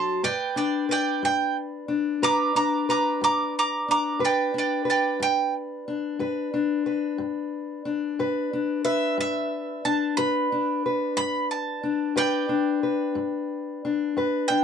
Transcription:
0.00 0.23 F#3 medium
0.00 0.20 F#4 medium
0.00 0.19 A4 medium
0.00 0.22 A5 medium
0.00 0.23 C6 medium
0.23 0.83 G2 medium
0.23 0.89 B4 medium
0.23 0.55 D5 medium
0.23 0.56 G5 medium
0.56 1.88 D4 medium
0.56 0.88 D5 medium
0.56 0.89 G5 medium
0.89 2.22 B4 medium
0.89 1.21 D5 medium
0.89 1.23 G5 medium
1.23 1.82 G2 medium
1.23 1.56 G5 medium
1.88 2.55 D4 medium
2.22 2.82 G2 medium
2.22 2.89 B4 medium
2.22 2.53 A#5 medium
2.22 2.55 D6 loud
2.55 3.88 D4 medium
2.55 2.87 A#5 medium
2.55 2.88 D6 medium
2.89 4.20 B4 medium
2.89 3.20 A#5 medium
2.89 3.22 D6 medium
3.21 3.81 G2 medium
3.21 3.54 A#5 medium
3.21 3.55 D6 medium
3.59 3.88 A#5 medium
3.59 3.89 D6 medium
3.88 4.53 D4 medium
3.88 4.20 A#5 medium
3.88 4.22 D6 medium
4.19 4.80 G2 medium
4.19 4.84 B4 medium
4.25 4.54 D5 medium
4.25 4.55 G5 medium
4.54 5.86 D4 medium
4.58 4.87 D5 medium
4.58 4.88 G5 medium
4.85 6.18 B4 medium
4.90 5.19 D5 medium
4.90 5.21 G5 medium
5.20 5.79 G2 medium
5.20 5.53 G5 loud
5.88 6.52 D4 medium
6.19 6.79 G2 medium
6.19 6.85 B4 medium
6.54 7.84 D4 medium
6.86 8.14 B4 medium
7.18 7.78 G2 medium
7.85 8.52 D4 medium
8.19 8.78 G2 medium
8.19 8.84 B4 medium
8.53 9.85 D4 medium
8.85 10.18 B4 medium
8.85 9.17 E5 medium
9.18 9.77 G2 medium
9.18 9.83 E5 medium
9.85 10.52 D4 medium
9.85 10.16 A5 medium
10.17 10.77 G2 medium
10.17 10.85 B4 medium
10.17 11.13 B5 medium
10.52 11.83 D4 medium
10.86 12.16 B4 medium
11.17 11.76 G2 medium
11.17 11.49 B5 medium
11.51 12.14 A5 medium
11.83 12.49 D4 medium
12.16 12.75 G2 medium
12.16 12.83 B4 medium
12.16 14.11 D5 medium
12.16 14.11 G5 medium
12.49 13.84 D4 medium
12.83 14.17 B4 medium
13.15 13.75 G2 medium
13.85 14.50 D4 medium
14.17 14.64 G2 medium
14.17 14.64 B4 medium
14.48 14.64 D4 medium
14.48 14.64 G5 loud

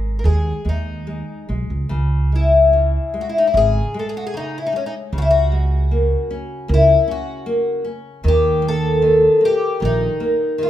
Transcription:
0.00 0.26 G#1 medium
0.00 0.22 G#3 soft
0.00 0.18 A#4 medium
0.19 0.25 A#4 medium
0.24 0.51 D#2 medium
0.24 0.63 G#3 soft
0.24 0.67 G#4 medium
0.65 1.20 D#2 medium
0.65 1.06 G#3 soft
0.69 1.47 D#4 medium
1.07 1.47 G#3 soft
1.49 1.68 B1 medium
1.49 1.89 G#3 soft
1.70 1.89 C#2 medium
1.89 2.97 C#2 medium
1.89 2.72 C#3 medium
2.32 2.72 G#3 soft
2.32 3.21 E4 medium
2.73 3.12 C#3 soft
3.14 3.53 G#3 soft
3.21 3.28 F#4 medium
3.29 3.37 E4 medium
3.38 3.46 D#4 medium
3.47 3.55 E4 medium
3.53 3.80 G#1 medium
3.53 3.92 C#3 soft
3.53 3.96 G#4 loud
3.94 4.32 G#3 medium
3.99 4.07 A4 medium
4.09 4.17 G#4 medium
4.17 4.25 F#4 medium
4.27 4.34 G#4 medium
4.34 4.72 C#3 medium
4.34 4.57 D#4 medium
4.58 4.66 E4 medium
4.67 4.75 D#4 medium
4.72 5.11 G#3 soft
4.72 4.84 C#4 medium
4.86 4.94 D#4 medium
5.13 6.15 C#2 medium
5.13 8.21 C#3 medium
5.18 5.27 E4 medium
5.18 5.21 F#4 medium
5.31 6.73 F#4 medium
5.52 5.90 G#3 medium
5.91 6.29 A#3 medium
6.30 6.68 C#4 medium
6.68 6.94 C#2 medium
6.68 7.06 A#3 medium
6.74 7.08 E4 medium
7.08 7.45 C#4 medium
7.08 7.83 F#4 medium
7.46 7.84 A#3 medium
7.84 8.23 C#4 medium
8.24 9.26 D#2 medium
8.24 9.01 D#3 medium
8.28 8.67 G4 loud
8.62 9.01 A#3 medium
8.68 9.45 A4 loud
9.02 9.41 D#3 medium
9.41 9.79 A#3 medium
9.45 9.84 G4 loud
9.80 10.07 A#1 medium
9.80 10.18 D#3 medium
9.85 10.63 D#4 medium
10.20 10.58 A#3 medium
10.58 10.69 D#3 medium
10.63 10.69 F4 medium

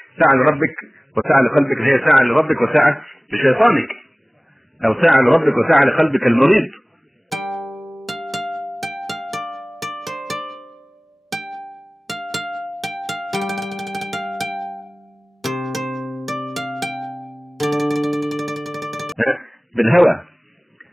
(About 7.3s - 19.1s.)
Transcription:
7.30 10.31 G3 medium
7.30 8.41 A#4 medium
7.30 7.87 D5 medium
7.30 8.82 G5 loud
8.09 8.33 F5 medium
8.34 9.09 F5 loud
8.83 10.38 G5 loud
9.09 10.76 F5 medium
9.33 9.82 D5 medium
9.82 10.30 D5 medium
10.07 12.05 C5 medium
10.30 12.15 D5 loud
11.32 12.83 G5 loud
12.09 12.34 F5 medium
12.34 13.08 F5 loud
12.83 13.34 G5 loud
13.09 14.13 F5 loud
13.33 16.52 G3 medium
13.33 13.41 G5 loud
13.41 13.49 G5 medium
13.49 13.57 G5 medium
13.58 13.62 G5 medium
13.62 13.71 G5 medium
13.71 13.78 G5 medium
13.79 13.86 G5 medium
13.87 13.94 G5 medium
13.94 14.01 G5 medium
14.01 14.40 G5 medium
14.13 14.88 F5 loud
14.40 14.88 G5 loud
14.88 15.96 F5 loud
15.44 17.62 C3 medium
15.44 15.74 C5 loud
15.75 17.73 C5 loud
16.28 17.63 D5 medium
16.56 18.23 F5 loud
16.82 18.38 G5 loud
17.60 19.12 D3 medium
17.60 17.72 D5 loud
17.72 17.79 D5 medium
17.80 17.90 D5 medium
17.90 17.95 D5 medium
17.96 18.03 D5 medium
18.03 18.12 D5 medium
18.13 18.22 D5 medium
18.22 18.31 D5 soft
18.31 18.38 D5 medium
18.39 18.47 D5 medium
18.48 18.56 D5 medium
18.56 18.65 D5 soft
18.66 18.74 D5 medium
18.74 18.82 D5 medium
18.82 18.93 D5 medium
18.93 18.99 D5 medium
18.99 19.09 D5 medium
19.09 19.12 D5 medium

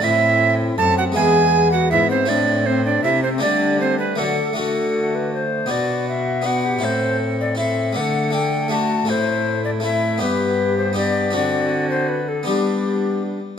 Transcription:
0.00 0.75 A2 medium
0.00 1.11 A3 medium
0.00 1.12 C4 medium
0.00 1.13 E4 medium
0.00 0.78 E4 medium
0.00 0.55 E5 loud
0.05 0.76 C4 medium
0.78 1.12 F#2 medium
0.78 1.16 F#2 medium
0.78 1.18 C4 medium
0.78 0.97 A4 medium
0.78 0.97 A5 loud
0.98 1.04 F#4 medium
0.98 1.04 F#5 loud
1.12 1.88 E2 medium
1.12 2.24 G#3 medium
1.12 2.24 B3 medium
1.12 2.25 E4 medium
1.12 1.71 G#5 loud
1.16 1.93 E2 medium
1.16 1.92 B3 medium
1.16 1.73 G#4 medium
1.72 1.91 F#4 medium
1.72 1.91 F#5 loud
1.91 2.30 G#2 medium
1.91 2.25 G#2 medium
1.91 2.31 B3 medium
1.91 2.10 E4 medium
1.91 2.10 E5 loud
2.10 2.29 C4 medium
2.10 2.30 C5 medium
2.25 3.00 A2 medium
2.25 3.04 A2 medium
2.25 3.37 A3 medium
2.25 3.38 C4 medium
2.25 2.66 D4 medium
2.25 3.38 E4 medium
2.25 2.68 D5 loud
2.29 2.66 C4 medium
2.66 2.85 C4 medium
2.66 3.04 C4 medium
2.66 2.85 C5 medium
2.85 3.06 D4 medium
2.85 3.03 D5 medium
3.04 3.44 C3 medium
3.04 3.39 C3 medium
3.04 3.42 C4 medium
3.04 3.23 E4 medium
3.04 3.22 E5 loud
3.23 3.42 C4 medium
3.23 3.29 C5 medium
3.38 4.15 D3 medium
3.38 4.15 A3 medium
3.38 4.15 D4 medium
3.38 4.16 G4 medium
3.38 3.80 D5 medium
3.43 4.18 D3 medium
3.43 4.21 G3 medium
3.43 3.80 D4 medium
3.80 4.00 C4 medium
3.80 3.98 C5 medium
3.99 4.20 B4 medium
3.99 4.21 B4 medium
4.16 4.38 D3 medium
4.16 4.36 D3 soft
4.16 4.38 F#3 medium
4.16 4.52 A3 soft
4.16 4.54 D4 soft
4.16 4.55 F#4 soft
4.16 4.56 A4 medium
4.20 4.56 A4 medium
4.53 5.66 D3 soft
4.53 5.65 A3 soft
4.53 5.66 D4 soft
4.53 5.66 F#4 soft
4.53 5.44 F#4 medium
4.53 5.17 A4 medium
4.58 5.67 D3 medium
4.58 5.72 A3 medium
5.15 5.33 B4 medium
5.34 5.72 C5 medium
5.66 6.79 B2 soft
5.66 6.41 B3 soft
5.66 6.41 D4 soft
5.66 6.43 F#4 soft
5.70 6.81 B2 medium
5.70 6.46 B3 medium
5.70 6.44 F#4 soft
5.70 6.08 D5 medium
6.08 6.48 E5 medium
6.42 6.80 B3 soft
6.42 6.81 D4 soft
6.42 6.81 F#4 soft
6.42 6.66 F#4 medium
6.46 6.86 B3 medium
6.46 6.86 F#5 medium
6.65 6.85 G4 soft
6.79 7.54 C4 soft
6.79 7.55 E4 soft
6.79 7.56 A4 soft
6.83 7.92 A2 soft
6.83 7.98 A2 medium
6.83 7.59 C4 medium
6.83 7.58 A4 soft
6.83 7.18 C5 medium
7.41 7.57 D5 medium
7.55 7.93 C4 soft
7.55 7.94 E4 soft
7.55 7.95 A4 soft
7.55 7.95 A4 medium
7.55 7.98 E5 medium
7.60 8.00 C4 medium
7.93 9.09 D3 medium
7.93 8.29 A3 soft
7.93 8.31 D4 soft
7.93 8.32 A4 soft
7.93 8.02 B4 medium
7.93 8.33 F#5 medium
7.97 9.05 D3 medium
7.97 8.35 A3 medium
7.97 8.33 A4 medium
8.31 8.67 A3 soft
8.31 8.68 D4 soft
8.31 8.70 A4 soft
8.31 8.71 G5 medium
8.35 8.72 A3 medium
8.35 8.73 A4 medium
8.68 9.04 A3 soft
8.68 9.07 D4 soft
8.68 9.07 F#4 soft
8.68 8.76 G4 medium
8.68 9.11 A5 medium
8.73 9.09 A3 medium
8.73 9.08 F#4 medium
9.05 10.17 A2 medium
9.05 10.23 A2 medium
9.05 9.79 A3 medium
9.05 9.80 C4 soft
9.05 9.81 E4 soft
9.05 9.13 F#4 soft
9.09 9.83 A3 medium
9.09 9.83 E4 medium
9.09 9.64 C5 medium
9.65 9.71 D5 medium
9.80 10.18 A3 soft
9.80 10.19 C4 soft
9.80 10.20 E4 soft
9.80 10.22 E4 medium
9.85 10.24 A3 medium
9.85 10.21 E5 medium
10.18 11.30 G2 medium
10.18 11.36 G2 medium
10.18 10.92 B3 medium
10.18 10.93 D4 medium
10.18 10.94 G4 soft
10.18 10.95 G4 medium
10.22 10.96 B3 medium
10.22 10.77 B4 medium
10.78 10.96 C5 medium
10.93 11.31 B3 soft
10.93 11.31 D4 soft
10.93 11.32 G4 soft
10.93 11.36 G4 medium
10.97 11.37 B3 medium
10.97 11.34 D5 medium
11.31 12.44 D3 medium
11.31 12.49 D3 medium
11.31 12.42 C4 medium
11.31 12.43 D4 soft
11.31 12.44 F#4 medium
11.31 12.19 F#4 medium
11.35 12.20 C4 medium
11.35 11.89 D5 medium
11.90 12.10 C5 medium
12.09 12.30 B4 medium
12.28 12.47 A4 medium
12.43 13.57 B3 soft
12.43 13.58 D4 soft
12.43 13.39 D4 medium
12.43 13.58 G4 soft
12.47 13.39 G3 soft
12.47 13.43 G3 medium
12.47 13.40 B3 medium
12.47 13.23 G4 medium

